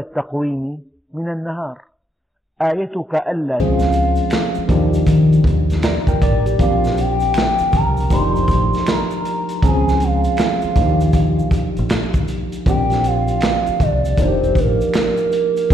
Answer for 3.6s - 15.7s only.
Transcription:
Already playing: fingered electric bass C#2, tine electric piano F3 G#3 C4 C#4 G#4, soft synth lead F5
3.79 snare, closed hi-hat, shaker
3.92 closed hi-hat, shaker
4.15 closed hi-hat, shaker
4.30 finger snap, snare, closed hi-hat, shaker
4.55 muted fingered electric bass stroke, shaker
4.68 fingered electric bass D#2, tine electric piano F3 A#3 D4 D#4 G4, kick, closed hi-hat
4.94 closed hi-hat, shaker
5.07 fingered electric bass D#3, kick, closed hi-hat, shaker
5.33 closed hi-hat, shaker
5.44 fingered electric bass D#2, kick, closed hi-hat
5.70 snare, closed hi-hat, shaker
5.82 tine electric piano D5 A#5, finger snap, snare, closed hi-hat, shaker
6.07 fingered electric bass F2, tine electric piano A#4 G5, kick, closed hi-hat, shaker
6.22 fingered electric bass A1, tine electric piano D5, kick, closed hi-hat, shaker
6.46 tine electric piano G4, closed hi-hat, shaker
6.59 fingered electric bass A#1, tine electric piano F3 A#3 C4 D4 G4, soft synth lead F5, kick, closed hi-hat, shaker
6.84 snare, closed hi-hat, shaker
6.97 soft synth lead G5, closed hi-hat, shaker
7.20 closed hi-hat, shaker
7.34 finger snap, snare, closed hi-hat, shaker
7.59 muted fingered electric bass stroke, closed hi-hat, shaker
7.73 fingered electric bass C2, soft synth lead A#5, kick, closed hi-hat, shaker
7.97 closed hi-hat, shaker
8.10 fingered electric bass F1, tine electric piano F3 A#3 D4 D#4 G4, soft synth lead C6, kick, closed hi-hat, shaker
8.36 closed hi-hat, shaker
8.48 fingered electric bass A1, kick, closed hi-hat, shaker
8.73 snare, closed hi-hat, shaker
8.87 soft synth lead A#5, finger snap, snare, closed hi-hat, shaker
9.11 closed hi-hat, shaker
9.25 closed hi-hat, shaker
9.49 closed hi-hat, shaker
9.62 fingered electric bass C#2, tine electric piano E3 G#3 C4 C#4 G#4, soft synth lead G#5, kick, closed hi-hat, shaker
9.69 tine electric piano F3
9.88 snare, shaker
10.00 soft synth lead F5, closed hi-hat, shaker
10.24 closed hi-hat, shaker
10.37 finger snap, snare, closed hi-hat, shaker
10.61 muted fingered electric bass stroke, closed hi-hat, shaker
10.76 fingered electric bass D#2, tine electric piano F3 A#3 D4 D#4 F4, kick, closed hi-hat, shaker
10.86 tine electric piano G4
11.01 closed hi-hat, shaker
11.13 kick, closed hi-hat, shaker
11.39 shaker
11.51 muted fingered electric bass stroke, kick, closed hi-hat, shaker
11.77 fingered electric bass A#1, closed hi-hat, shaker
11.89 finger snap, snare, closed hi-hat, shaker
12.13 kick, closed hi-hat, shaker
12.28 closed hi-hat, shaker
12.52 closed hi-hat, shaker
12.66 fingered electric bass A#1, tine electric piano F3 A#3 C4 D4 G4, soft synth lead G5, kick, closed hi-hat, shaker
12.90 snare, closed hi-hat, shaker
13.04 soft synth lead F5, closed hi-hat, shaker
13.28 closed hi-hat, shaker
13.41 finger snap, snare, closed hi-hat, shaker
13.66 muted fingered electric bass stroke, closed hi-hat, shaker
13.80 fingered electric bass C2, soft synth lead D5, kick, closed hi-hat, shaker
14.05 closed hi-hat, shaker
14.18 fingered electric bass F1, tine electric piano F3 A#3 D4 D#4, soft synth lead C5, kick, closed hi-hat, shaker
14.22 tine electric piano F4
14.28 tine electric piano G4
14.44 closed hi-hat, shaker
14.55 fingered electric bass A1, soft synth lead A#4, kick, closed hi-hat, shaker
14.81 closed hi-hat, shaker
14.94 finger snap, snare, closed hi-hat, shaker
15.17 closed hi-hat, shaker
15.32 closed hi-hat, shaker
15.57 closed hi-hat, shaker

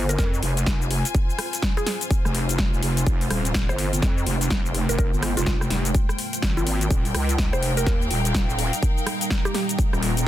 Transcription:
Already playing: wobble bass G1, ambient pad G#3 C4 F4 C5, string section F4 C5 G#5, impact
0.09 synth pluck A#4, closed hi-hat, cabasa
0.18 wobble bass F2, synth pluck A#4, kick, snare, closed hi-hat, cabasa
0.34 cabasa
0.43 wobble bass F1, open hi-hat
0.57 closed hi-hat, cabasa
0.66 wobble bass F1, kick, snare, closed hi-hat, cabasa
0.82 cabasa
0.91 open hi-hat
1.05 closed hi-hat, cabasa
1.15 kick, closed hi-hat, cabasa
1.30 cabasa
1.39 cross-stick, open hi-hat
1.53 closed hi-hat, cabasa
1.62 kick, snare, closed hi-hat, cabasa
1.77 synth pluck G#4, cross-stick, cabasa
1.86 synth pluck G#4, snare, open hi-hat
2.01 closed hi-hat, cabasa
2.11 kick, closed hi-hat, cabasa
2.25 wobble bass F1, cross-stick, cabasa
2.35 open hi-hat
2.49 closed hi-hat, cabasa
2.58 kick, snare, closed hi-hat, cabasa
2.73 wobble bass F1, cabasa
2.83 wobble bass F1, open hi-hat
2.97 closed hi-hat, cabasa
3.07 wobble bass F1, ambient pad A#4, kick, closed hi-hat, cabasa
3.21 open hi-hat, cabasa
3.31 wobble bass D#1, cross-stick, open hi-hat
3.45 closed hi-hat, cabasa
3.54 kick, snare, closed hi-hat, cabasa
3.69 wobble bass G1, synth pluck C5, cross-stick, cabasa
3.79 open hi-hat
3.90 string section G5, closed hi-hat, cabasa
4.02 wobble bass F2, kick, snare, closed hi-hat, cabasa
4.18 cabasa
4.27 wobble bass F1, open hi-hat
4.41 closed hi-hat, cabasa
4.50 wobble bass F1, kick, snare, closed hi-hat, cabasa
4.66 cabasa
4.75 open hi-hat
4.89 wobble bass F1, synth pluck A#4, closed hi-hat, cabasa
4.99 synth pluck A#4, kick, closed hi-hat, cabasa
5.13 wobble bass G1, cabasa
5.23 cross-stick, open hi-hat
5.37 wobble bass F1, synth pluck F4, closed hi-hat, cabasa
5.46 wobble bass F1, synth pluck F4, kick, snare, closed hi-hat, cabasa
5.61 cross-stick, cabasa
5.70 wobble bass F1, snare, open hi-hat
5.85 closed hi-hat, cabasa
5.95 kick, closed hi-hat, cabasa
6.09 cross-stick, cabasa
6.19 open hi-hat
6.33 closed hi-hat, cabasa
6.42 wobble bass G#1, kick, snare, closed hi-hat, cabasa
6.57 synth pluck F4, cabasa
6.67 open hi-hat
6.81 closed hi-hat, cabasa
6.91 wobble bass D#1, ambient pad G3 A#3 D#4, string section D#4, kick, closed hi-hat, cabasa
6.99 string section A#4
7.05 open hi-hat, cabasa
7.15 wobble bass C#2, cross-stick, open hi-hat
7.29 closed hi-hat, cabasa
7.38 kick, snare, closed hi-hat, cabasa
7.43 string section F5
7.53 wobble bass F1, synth pluck C5, cross-stick, cabasa
7.63 open hi-hat
7.77 synth pluck A#4, closed hi-hat, cabasa
7.86 wobble bass D#2, synth pluck A#4, kick, snare, closed hi-hat, cabasa
8.02 cabasa
8.11 wobble bass D#1, open hi-hat
8.25 closed hi-hat, cabasa
8.34 wobble bass D#1, kick, snare, closed hi-hat, cabasa
8.50 cabasa
8.59 open hi-hat
8.73 closed hi-hat, cabasa
8.83 kick, closed hi-hat, cabasa
8.98 cabasa
9.07 cross-stick, open hi-hat
9.21 closed hi-hat, cabasa
9.30 kick, snare, closed hi-hat, cabasa
9.45 synth pluck G4, cross-stick, cabasa
9.54 synth pluck G4, snare, open hi-hat
9.69 closed hi-hat, cabasa
9.79 kick, closed hi-hat, cabasa
9.93 wobble bass D#1, cross-stick, cabasa
10.03 open hi-hat
10.17 closed hi-hat, cabasa

